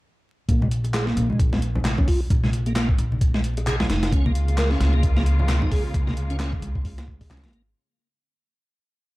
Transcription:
0.49 A#1 A#3, kick, closed hi-hat
0.62 G#3, high conga
0.71 closed hi-hat
0.84 closed hi-hat, high bongo
0.94 G#4, snare, clap, closed hi-hat
1.07 A#3, snare
1.17 A#1, closed hi-hat
1.30 G#3, high conga
1.40 kick, closed hi-hat
1.53 G#3, snare, low conga
1.62 closed hi-hat
1.75 low conga
1.85 snare, clap, closed hi-hat, high conga
1.98 C#4, kick, low conga
2.08 F4, kick, open hi-hat
2.30 A#1, kick, closed hi-hat
2.44 G#3, snare, high conga
2.53 closed hi-hat
2.66 A#3, closed hi-hat, high bongo
2.76 A#3, snare, clap, closed hi-hat
2.89 kick
2.98 A#1, closed hi-hat
3.12 high conga
3.21 kick, closed hi-hat
3.34 G#3, snare
3.44 closed hi-hat
3.57 closed hi-hat, high bongo
3.67 G#4, clap, closed hi-hat, high conga
3.80 G#3, snare, low conga
3.90 F1 D#4, snare, closed hi-hat
4.03 snare, closed hi-hat
4.12 C#2 C#3 G#3 A#3 C#4 F4, kick, closed hi-hat
4.26 A#3, high conga
4.35 closed hi-hat
4.48 closed hi-hat, high bongo
4.58 A#4, snare, clap, closed hi-hat
4.71 C#4, snare
4.81 C#2, snare, closed hi-hat
4.93 A#3, high conga
5.03 kick, closed hi-hat
5.16 A#3, snare, low conga
5.26 closed hi-hat
5.39 low conga
5.49 snare, clap, closed hi-hat, high conga
5.62 D#4, kick, low conga
5.71 G#4, kick, open hi-hat
5.94 C#2, kick, closed hi-hat
6.07 A#3, snare, high conga
6.17 closed hi-hat
6.30 C#4, closed hi-hat, high bongo
6.40 C#4, snare, clap, closed hi-hat
6.53 kick
6.62 C#2, closed hi-hat
6.75 kick, high conga
6.85 kick, open hi-hat
6.98 A#3, snare, closed hi-hat
7.08 kick
7.21 kick, open hi-hat, high bongo
7.30 C#4, snare, clap, closed hi-hat, high conga
7.37 snare, closed hi-hat
7.43 A#3, snare, closed hi-hat, low conga
7.48 snare, closed hi-hat
7.53 G#1 A#3, closed hi-hat

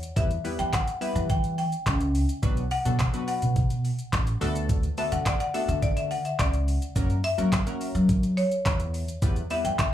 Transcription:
0.03 closed hi-hat, shaker
0.16 E2 G3 B3 E4 G4 B4 E5, kick, closed hi-hat, shaker
0.31 closed hi-hat, shaker
0.44 G3 B3 E4 G4 B4, open hi-hat, shaker
0.59 E3 G5, closed hi-hat, shaker
0.73 F#5, kick, snare, clap, closed hi-hat, shaker
0.88 closed hi-hat, shaker
1.01 G3 B3 E4 G4 B4 E5, open hi-hat, shaker
1.15 E3, closed hi-hat, shaker
1.30 G5, kick, closed hi-hat, shaker
1.44 closed hi-hat, shaker
1.58 G5, open hi-hat, shaker
1.72 closed hi-hat, shaker
1.86 C#2, kick, snare, clap, closed hi-hat, shaker
2.01 closed hi-hat, shaker
2.15 open hi-hat, shaker
2.29 closed hi-hat, shaker
2.42 B1 F#3 B3 D4 F#4 B4, kick, closed hi-hat, shaker
2.57 closed hi-hat, shaker
2.71 F#5, open hi-hat, shaker
2.85 B2 F#3 B3 D4 F#4 A4, closed hi-hat, shaker
2.99 kick, snare, clap, closed hi-hat, shaker
3.13 F#3 B3 D4 F#4 B4, closed hi-hat, shaker
3.28 F#5, open hi-hat, shaker
3.42 B2, closed hi-hat, shaker
3.56 kick, closed hi-hat, shaker
3.70 closed hi-hat, shaker
3.85 open hi-hat, shaker
3.99 closed hi-hat, shaker
4.13 A1, kick, snare, clap, closed hi-hat, shaker
4.27 closed hi-hat, shaker
4.41 D2 A3 B3 D4 F#4 A4, open hi-hat, shaker
4.56 closed hi-hat, shaker
4.69 kick, closed hi-hat, shaker
4.83 closed hi-hat, shaker
4.98 A3 B3 D4 F#4 A4 E5, open hi-hat, shaker
5.12 D3 F#5, closed hi-hat, shaker
5.26 D5, kick, snare, clap, closed hi-hat, shaker
5.40 F#5, closed hi-hat, shaker
5.54 A3 B3 D4 F#4 A4 E5, open hi-hat, shaker
5.68 D3 E5, closed hi-hat, shaker
5.82 D5, kick, closed hi-hat, shaker
5.97 E5, closed hi-hat, shaker
6.11 F#5, open hi-hat, shaker
6.25 E5, closed hi-hat, shaker
6.39 C#2 D5, kick, snare, clap, closed hi-hat, shaker
6.54 closed hi-hat, shaker
6.68 open hi-hat, shaker
6.82 closed hi-hat, shaker
6.96 F#2 F#3 A#3 C#4 F#4 A#4, kick, closed hi-hat, shaker
7.10 closed hi-hat, shaker
7.24 E5, open hi-hat, shaker
7.38 F#3 A#3 C#4 F#4 A#4, closed hi-hat, shaker
7.52 kick, snare, clap, closed hi-hat, shaker
7.66 F#3 A#3 C#4 F#4 A#4, closed hi-hat, shaker
7.81 open hi-hat, shaker
7.95 F#3, closed hi-hat, shaker
8.09 kick, closed hi-hat, shaker
8.23 closed hi-hat, shaker
8.37 C#5, open hi-hat, shaker
8.51 closed hi-hat, shaker
8.66 E2, kick, snare, clap, closed hi-hat, shaker
8.80 closed hi-hat, shaker
8.94 open hi-hat, shaker
9.08 closed hi-hat, shaker
9.22 E2 G3 B3 E4 G4 B4, kick, closed hi-hat, shaker
9.36 closed hi-hat, shaker
9.50 G3 B3 E4 G4 B4 E5, open hi-hat, shaker
9.64 E3 G5, closed hi-hat, shaker
9.79 E5, kick, snare, clap, closed hi-hat, shaker

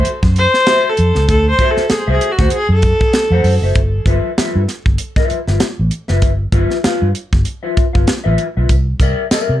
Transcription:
0.05 closed hi-hat
0.23 F#2, kick, snare
0.36 C5, closed hi-hat
0.54 snare
0.67 F#4 C5 E5, snare, closed hi-hat
0.89 A4
0.97 F2, closed hi-hat
1.15 C#2, snare
1.29 D2 A4, kick, closed hi-hat
1.50 C5
1.59 F#4 C5 E5, kick, closed hi-hat
1.70 A4
1.77 muted fingered electric bass stroke, snare
1.90 G#4, muted fingered electric bass stroke, snare, closed hi-hat
2.07 C2 F#4 C5 E5
2.12 G#4
2.21 closed hi-hat
2.32 F#4
2.38 D2 F#4 C5 F#5, kick, snare
2.50 G#4, closed hi-hat
2.69 F#2
2.74 A4
2.82 kick, closed hi-hat
3.01 kick
3.13 snare, closed hi-hat
3.30 F2 F#4 C5 F#5
3.44 F#2, open hi-hat
3.62 F#1 F#4 C5 E5
3.75 G1, kick, closed hi-hat
4.06 G1 F4 B4 E5, kick, closed hi-hat
4.38 F4 B4 E5, muted fingered electric bass stroke, snare, closed hi-hat
4.55 G2
4.68 snare, closed hi-hat
4.86 G1, kick
4.98 closed hi-hat
5.16 F4 B4 E5, kick, snare
5.30 muted fingered electric bass stroke, closed hi-hat
5.47 G1 F4 B4 E5, snare
5.60 snare, closed hi-hat
5.79 A1
5.91 closed hi-hat
6.08 F#1 F4 B4 E5, snare
6.22 G1, kick, closed hi-hat
6.52 G1 F4 B4 E5, kick, closed hi-hat
6.70 snare
6.83 F4 B4 F5, muted fingered electric bass stroke, snare, closed hi-hat
7.02 G2
7.15 closed hi-hat
7.33 G1, kick, snare
7.45 closed hi-hat
7.63 F4 B4 E5
7.77 muted fingered electric bass stroke, kick, closed hi-hat
7.93 G1 F4 B4 F5, kick
8.07 muted fingered electric bass stroke, snare, closed hi-hat
8.24 A1 F4 B4 E5
8.38 closed hi-hat
8.57 B1 F4 B4 E5
8.69 C2, kick, closed hi-hat, tambourine
9.00 C2 A#4 D5 E5, kick, closed hi-hat, tambourine
9.31 A#4 D5 E5, muted fingered electric bass stroke, snare, closed hi-hat, tambourine
9.49 C3

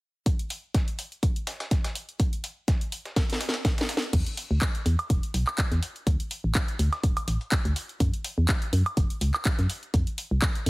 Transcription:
0.26 kick, closed hi-hat
0.39 closed hi-hat
0.50 closed hi-hat, open hi-hat
0.74 kick, snare, closed hi-hat
0.88 closed hi-hat
0.99 closed hi-hat, open hi-hat
1.12 closed hi-hat
1.23 kick, closed hi-hat
1.36 closed hi-hat
1.47 snare, closed hi-hat, open hi-hat
1.60 snare, closed hi-hat
1.71 kick, snare, closed hi-hat
1.84 snare, closed hi-hat
1.95 closed hi-hat, open hi-hat
2.09 closed hi-hat
2.20 kick, closed hi-hat
2.33 closed hi-hat
2.44 closed hi-hat, open hi-hat
2.68 kick, snare, closed hi-hat
2.81 closed hi-hat
2.92 closed hi-hat, open hi-hat
3.05 snare, closed hi-hat
3.16 kick, snare, closed hi-hat
3.30 snare, closed hi-hat
3.41 snare, closed hi-hat, open hi-hat
3.49 snare
3.54 snare, closed hi-hat
3.65 kick, snare, closed hi-hat
3.78 snare, closed hi-hat
3.81 snare
3.89 snare, closed hi-hat, open hi-hat
3.97 snare
4.02 closed hi-hat
4.13 E2, kick, closed hi-hat, crash
4.26 closed hi-hat
4.37 closed hi-hat, open hi-hat
4.51 D2
4.62 kick, snare, clap, closed hi-hat
4.75 closed hi-hat
4.86 E2, closed hi-hat, open hi-hat
4.99 closed hi-hat, high woodblock
5.10 E1, kick, closed hi-hat
5.23 closed hi-hat
5.34 B1, closed hi-hat, open hi-hat
5.47 clap, high woodblock
5.58 kick, snare, clap, closed hi-hat
5.72 E2, snare, closed hi-hat
5.83 closed hi-hat, open hi-hat
5.96 closed hi-hat
6.07 D2, kick, closed hi-hat
6.20 closed hi-hat
6.31 closed hi-hat, open hi-hat
6.44 A1
6.55 kick, snare, clap, closed hi-hat
6.68 closed hi-hat
6.79 D2, closed hi-hat, open hi-hat
6.93 snare, closed hi-hat, high woodblock
7.03 D1, kick, closed hi-hat
7.17 closed hi-hat, high woodblock
7.28 A1, closed hi-hat, open hi-hat
7.41 closed hi-hat
7.52 kick, snare, clap, closed hi-hat
7.65 D2, closed hi-hat
7.76 closed hi-hat, open hi-hat
7.89 closed hi-hat
8.00 F#2, kick, closed hi-hat
8.14 closed hi-hat
8.24 closed hi-hat, open hi-hat
8.38 E2
8.49 kick, snare, clap, closed hi-hat
8.62 closed hi-hat
8.73 F#2, closed hi-hat, open hi-hat
8.86 closed hi-hat, high woodblock
8.97 F#1, kick, closed hi-hat
9.10 closed hi-hat
9.21 C#2, closed hi-hat, open hi-hat
9.34 clap, high woodblock
9.45 kick, snare, clap, closed hi-hat
9.59 F#2, snare, closed hi-hat
9.70 closed hi-hat, open hi-hat
9.83 closed hi-hat
9.94 F2, kick, closed hi-hat
10.07 closed hi-hat
10.18 closed hi-hat, open hi-hat
10.31 C2
10.42 kick, snare, clap, closed hi-hat
10.55 closed hi-hat

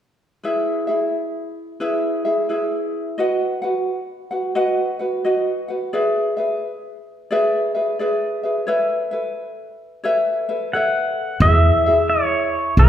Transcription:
0.43 E4 G#4 B4 E5
0.87 E4 G#4 E5
1.80 E4 G#4 B4 E5
2.25 E4 G#4 E5
2.49 E4 G#4 B4 E5
3.18 F#4 B4 D#5 F#5
3.62 F#4 B4 F#5
4.31 F#4 B4 F#5
4.55 F#4 B4 D#5 F#5
4.99 F#4 B4 F#5
5.25 F#4 B4 D#5 F#5
5.68 F#4 B4 F#5
5.93 G#4 B4 D5 E5
6.37 G#4 B4 E5
7.31 G#4 B4 D5 E5
7.75 G#4 B4 E5
7.99 G#4 B4 D5 E5
8.43 G#4 B4 E5
8.67 A4 B4 C#5 E5
9.11 A4 B4 E5
10.04 A4 B4 C#5 E5
10.49 A4 B4 E5
10.73 A4 B4 C#5 E5 F#5
11.40 E2 E4 G#4 B4 E5
11.86 E4 G#4 E5
12.10 C#5
12.77 B1 E4 G#4 B4 E5

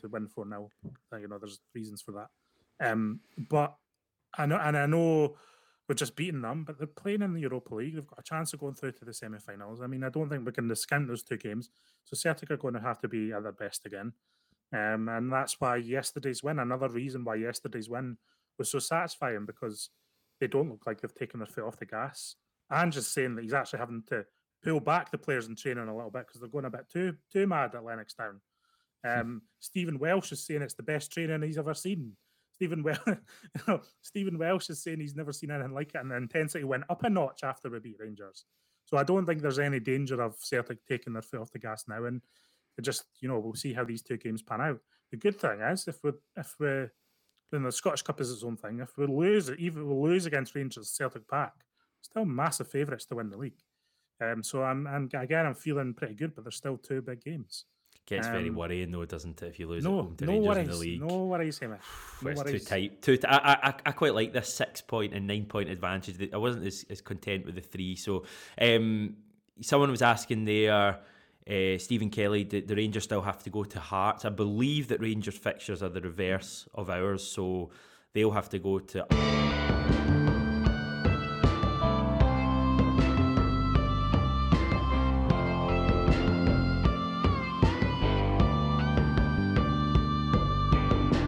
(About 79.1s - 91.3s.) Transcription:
79.10 D2 A2 D3 A3 E4 D5, kick, floor tom, crash
79.51 D2 F#5
79.69 floor tom
79.88 D2 G5, kick, snare
80.08 D3, mid tom
80.27 D2, floor tom
80.65 F#5, kick
81.05 E5, floor tom, mid tom
81.43 D5, kick, snare, mid tom
81.63 floor tom
81.81 C2 D2 A2 D3 A3 E4
82.19 C2 C3 G3 C4 G4 C5, kick, floor tom
82.79 floor tom
82.98 E5, kick, snare
83.17 C3, mid tom
83.37 G1, floor tom
83.75 D5, kick
84.14 C2 D5, floor tom, mid tom
84.52 C5, kick, snare, mid tom
84.72 C2, floor tom
84.91 G3 C4 G4 C5
84.95 C3
85.29 F1 F2 C3 F3 A3 C4 F4 C5, kick, floor tom
85.68 F1 E5
85.89 floor tom
86.08 F1 F5, kick, snare
86.27 F2, mid tom
86.46 F1, floor tom
86.85 D5, kick
87.24 C5, floor tom, mid tom
87.62 B4, kick, snare, mid tom
87.82 floor tom
88.00 G1 G2 D3 G3 B3 D4
88.04 G4
88.40 D2 D5, kick, floor tom
88.79 G5
88.97 floor tom
89.18 kick
89.37 G2
89.56 D2 D5, floor tom
89.95 kick
90.34 G1, floor tom
90.71 G2 D3 G3 B3 D4, kick
90.75 G4
90.91 G1, floor tom
91.12 E1, snare

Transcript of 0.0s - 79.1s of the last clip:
to win four 0 You know, there's reasons for that. Um, but I know, and I know we're just beating them, but they're playing in the Europa League. They've got a chance of going through to the semi-finals. I mean, I don't think we can discount those two games. So Celtic are going to have to be at their best again. Um, and that's why yesterday's win, another reason why yesterday's win was so satisfying because they don't look like they've taken their foot off the gas. And just saying that he's actually having to pull back the players in training a little bit because they're going a bit too too mad at Lennoxtown. Hmm. Um, Stephen Welsh is saying it's the best training he's ever seen. Stephen Welsh, Stephen Welsh is saying he's never seen anything like it, and the intensity went up a notch after we beat Rangers. So I don't think there's any danger of Celtic taking their foot off the gas now. And it just you know we'll see how these two games pan out. The good thing is if we if we then the Scottish Cup is its own thing. If we lose, even we lose against Rangers, Celtic Park, still massive favourites to win the league. Um, so I'm, I'm again I'm feeling pretty good, but there's still two big games. Gets um, very worrying though, doesn't it? If you lose no, at home to no Rangers worries, in the league, no worries, Hamish. No it's worries. too tight. Too t- I, I, I quite like this six point and nine point advantage. I wasn't as, as content with the three. So, um, someone was asking there uh, Stephen Kelly, the, the, Rangers still have to go to Hearts. I believe that Rangers fixtures are the reverse of ours, so they'll have to go to